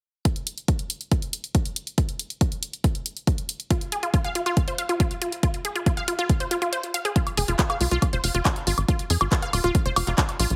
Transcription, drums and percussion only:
0.25 kick, closed hi-hat
0.36 closed hi-hat
0.47 closed hi-hat
0.58 closed hi-hat
0.68 kick, closed hi-hat
0.79 closed hi-hat
0.90 closed hi-hat
1.01 closed hi-hat
1.12 kick, closed hi-hat
1.22 closed hi-hat
1.33 closed hi-hat
1.44 closed hi-hat
1.55 kick, closed hi-hat
1.65 closed hi-hat
1.76 closed hi-hat
1.87 closed hi-hat
1.98 kick, closed hi-hat
2.09 closed hi-hat
2.19 closed hi-hat
2.30 closed hi-hat
2.41 kick, closed hi-hat
2.52 closed hi-hat
2.63 closed hi-hat
2.73 closed hi-hat
2.84 kick, closed hi-hat
2.95 closed hi-hat
3.06 closed hi-hat
3.17 closed hi-hat
3.27 kick, closed hi-hat
3.38 closed hi-hat
3.49 closed hi-hat
3.60 closed hi-hat
3.71 kick, closed hi-hat
3.81 closed hi-hat
3.92 closed hi-hat
4.03 closed hi-hat
4.14 kick, closed hi-hat
4.24 closed hi-hat
4.35 closed hi-hat
4.46 closed hi-hat
4.57 kick, closed hi-hat
4.68 closed hi-hat
4.78 closed hi-hat
4.89 closed hi-hat
5.00 kick, closed hi-hat
5.11 closed hi-hat
5.22 closed hi-hat
5.32 closed hi-hat
5.43 kick, closed hi-hat
5.54 closed hi-hat
5.65 closed hi-hat
5.76 closed hi-hat
5.86 kick, closed hi-hat
5.97 closed hi-hat
6.08 closed hi-hat
6.19 closed hi-hat
6.29 kick, closed hi-hat
6.40 closed hi-hat
6.51 closed hi-hat
6.62 closed hi-hat
6.73 closed hi-hat
6.83 closed hi-hat
6.94 closed hi-hat
7.05 closed hi-hat
7.16 kick, closed hi-hat
7.27 closed hi-hat, high woodblock
7.37 open hi-hat
7.48 closed hi-hat
7.59 kick, clap, closed hi-hat
7.70 closed hi-hat, high woodblock
7.81 open hi-hat
7.91 closed hi-hat
8.02 kick, closed hi-hat, high woodblock
8.13 closed hi-hat
8.24 open hi-hat
8.35 closed hi-hat
8.45 kick, clap, closed hi-hat, high woodblock
8.56 closed hi-hat
8.67 open hi-hat
8.78 closed hi-hat, high woodblock
8.88 kick, closed hi-hat
8.99 closed hi-hat
9.10 open hi-hat
9.21 closed hi-hat, high woodblock
9.32 kick, clap, closed hi-hat
9.42 closed hi-hat
9.53 open hi-hat, high woodblock
9.64 closed hi-hat
9.75 kick, closed hi-hat
9.86 closed hi-hat
9.96 open hi-hat, high woodblock
10.07 clap, closed hi-hat
10.18 kick, clap, closed hi-hat
10.29 closed hi-hat, high woodblock
10.40 open hi-hat
10.50 closed hi-hat

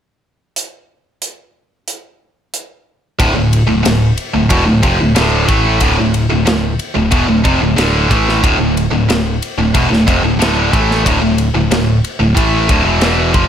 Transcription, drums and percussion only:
0.56 closed hi-hat
1.22 closed hi-hat
1.88 closed hi-hat
2.54 closed hi-hat
3.20 kick, ride
3.53 ride
3.85 snare, ride
4.18 ride
4.50 kick, ride
4.83 kick, ride
5.16 snare, ride
5.49 kick, ride
5.80 kick, ride
6.14 ride
6.47 snare, ride
6.79 ride
7.12 kick, ride
7.45 kick, ride
7.78 snare, ride
8.11 kick, ride
8.29 snare
8.44 kick, ride
8.77 ride
9.10 snare, ride
9.42 ride
9.75 kick, ride
9.93 snare
10.08 kick, ride
10.42 snare, ride
10.73 kick, ride
10.91 snare
11.06 kick, ride
11.38 ride
11.71 snare, ride
12.04 ride
12.37 kick, ride
12.69 kick, ride
13.01 snare, ride
13.34 kick, ride

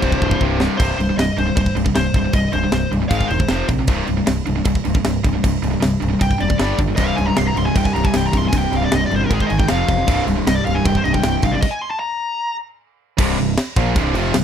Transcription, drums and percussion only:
0.02 kick, crash
0.12 kick
0.22 kick
0.31 kick
0.41 kick
0.60 snare
0.80 kick, crash
1.00 crash
1.19 snare, crash
1.38 crash
1.57 kick, crash
1.66 kick
1.76 crash
1.86 kick
1.95 snare, crash
2.14 kick, crash
2.33 kick, crash
2.53 crash
2.72 snare, crash
2.92 crash
3.11 kick, crash
3.21 kick
3.30 crash
3.40 kick
3.48 snare, crash
3.68 kick, crash
3.87 kick, crash
4.07 crash
4.27 snare, crash
4.47 crash
4.65 kick, crash
4.75 kick
4.85 crash
4.95 kick
5.05 snare, crash
5.24 kick, crash
5.44 kick, crash
5.63 crash
5.82 snare, crash
6.02 crash
6.21 kick, crash
6.31 kick
6.40 crash
6.50 kick
6.59 snare, crash
6.78 kick, crash
6.97 kick, crash
7.18 crash
7.37 snare, crash
7.57 crash
7.76 kick, crash
7.85 kick
7.96 crash
8.05 kick
8.14 snare, crash
8.33 kick, crash
8.53 kick, crash
8.73 crash
8.92 snare, crash
9.11 crash
9.31 kick, crash
9.40 kick
9.50 crash
9.59 kick
9.68 snare, crash
9.88 kick, crash
10.08 kick, crash
10.28 crash
10.47 snare, crash
10.67 crash
10.85 kick, crash
10.95 kick
11.05 crash
11.14 kick
11.23 snare, crash
11.42 kick, crash
11.62 kick, crash
13.18 kick, crash
13.38 crash
13.57 snare, crash
13.76 kick, crash
13.96 kick, crash
14.15 crash
14.34 snare, crash

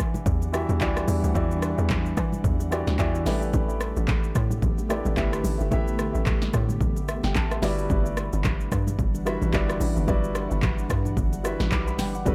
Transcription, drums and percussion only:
0.14 low bongo, shaker
0.26 kick, low conga, shaker
0.42 high bongo, shaker
0.54 cross-stick, shaker
0.69 low bongo, shaker
0.81 kick, clap, high bongo, shaker
0.97 cross-stick, shaker
1.08 open hi-hat, high bongo, low bongo, shaker
1.24 shaker
1.35 kick, low conga, shaker
1.51 shaker
1.62 cross-stick, shaker
1.78 shaker
1.90 kick, clap, high bongo, low conga, shaker
2.06 shaker
2.17 kick, cross-stick, low bongo, shaker
2.32 low bongo, shaker
2.44 kick, low conga, shaker
2.60 high bongo, shaker
2.72 cross-stick, shaker
2.87 snare, low bongo, shaker
2.99 kick, clap, high bongo, shaker
3.15 shaker
3.26 snare, open hi-hat, high bongo, low bongo, shaker
3.42 shaker
3.53 kick, low conga, shaker
3.69 shaker
3.81 cross-stick, shaker
3.97 shaker
4.08 kick, clap, high bongo, low conga, shaker
4.24 shaker
4.35 kick, cross-stick, low bongo, shaker
4.51 low bongo, shaker
4.62 kick, low conga, shaker
4.78 high bongo, shaker
4.90 cross-stick, shaker
5.05 low bongo, shaker
5.17 kick, clap, high bongo, shaker
5.33 cross-stick, shaker
5.44 open hi-hat, high bongo, low bongo, shaker
5.60 shaker
5.71 kick, low conga, shaker
5.88 shaker
5.99 cross-stick, shaker
6.15 shaker
6.26 kick, clap, high bongo, low conga, shaker
6.42 snare, shaker
6.53 kick, cross-stick, low bongo, shaker
6.69 low bongo, shaker
6.81 kick, low conga, shaker
6.96 high bongo, shaker
7.08 cross-stick, shaker
7.23 snare, low bongo, shaker
7.35 kick, clap, high bongo, shaker
7.51 cross-stick, shaker
7.62 snare, open hi-hat, high bongo, low bongo, shaker
7.79 shaker
7.89 kick, low conga, shaker
8.06 shaker
8.17 cross-stick, shaker
8.33 shaker
8.44 kick, clap, high bongo, low conga, shaker
8.60 shaker
8.72 kick, cross-stick, low bongo, shaker
8.87 low bongo, shaker
8.99 kick, low conga, shaker
9.15 high bongo, shaker
9.26 cross-stick, shaker
9.42 low bongo, shaker
9.53 kick, clap, high bongo, shaker
9.70 cross-stick, shaker
9.80 open hi-hat, high bongo, low bongo, shaker
9.97 shaker
10.08 kick, low conga, shaker
10.24 shaker
10.35 cross-stick, shaker
10.51 shaker
10.62 kick, clap, high bongo, low conga, shaker
10.78 shaker
10.90 kick, cross-stick, low bongo, shaker
11.05 low bongo, shaker
11.17 kick, low conga, shaker
11.33 high bongo, shaker
11.45 cross-stick, shaker
11.60 snare, low bongo, shaker
11.72 kick, clap, high bongo, shaker
11.88 shaker
11.98 snare, open hi-hat, high bongo, low bongo, shaker
12.15 shaker
12.26 kick, low conga, shaker

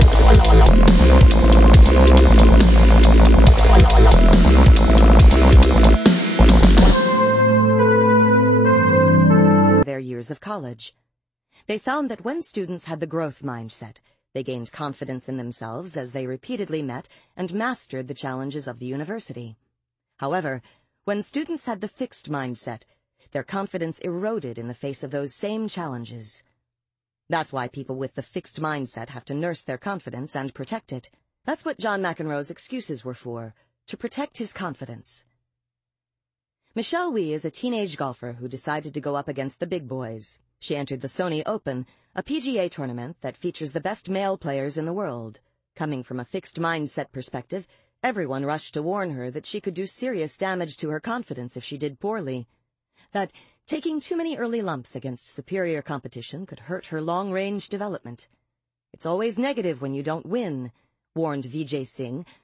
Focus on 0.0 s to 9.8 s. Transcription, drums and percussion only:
0.01 kick, closed hi-hat, ride
0.13 closed hi-hat
0.35 kick, closed hi-hat
0.45 closed hi-hat, ride
0.66 closed hi-hat
0.88 snare, closed hi-hat, ride
0.99 snare
1.21 kick
1.31 closed hi-hat, ride
1.52 closed hi-hat
1.74 kick, closed hi-hat, ride
1.86 closed hi-hat
2.07 closed hi-hat
2.17 closed hi-hat, ride
2.39 closed hi-hat
2.60 snare, closed hi-hat, ride
3.04 closed hi-hat, ride
3.25 closed hi-hat
3.47 kick, closed hi-hat, ride
3.58 closed hi-hat
3.80 kick, closed hi-hat
3.90 closed hi-hat, ride
4.12 closed hi-hat
4.33 snare, closed hi-hat, ride
4.45 snare
4.66 kick
4.76 closed hi-hat, ride
4.98 closed hi-hat
5.19 kick, closed hi-hat, ride
5.31 closed hi-hat
5.53 kick, closed hi-hat
5.63 closed hi-hat, ride
5.84 closed hi-hat
6.06 snare, closed hi-hat, ride
6.49 snare, closed hi-hat, ride
6.63 snare
6.70 closed hi-hat
6.78 snare
7.04 closed hi-hat
7.25 closed hi-hat
7.35 closed hi-hat
7.57 closed hi-hat
7.78 closed hi-hat
8.21 closed hi-hat
8.43 closed hi-hat
8.65 closed hi-hat
8.76 closed hi-hat
8.98 closed hi-hat
9.08 closed hi-hat
9.29 closed hi-hat
9.51 closed hi-hat

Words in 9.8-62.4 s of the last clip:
their years of college. They found that when students had the growth mindset, they gained confidence in themselves as they repeatedly met and mastered the challenges of the university. However, when students had the fixed mindset, their confidence eroded in the face of those same challenges. That's why people with the fixed mindset have to nurse their confidence and protect it. That's what John McEnroe's excuses were for to protect his confidence. Michelle Wie is a teenage golfer who decided to go up against the big boys. She entered the Sony Open, a PGA tournament that features the best male players in the world. Coming from a fixed mindset perspective, everyone rushed to warn her that she could do serious damage to her confidence if she did poorly. That taking too many early lumps against superior competition could hurt her long-range development. It's always negative when you don't win, warned Vijay Singh,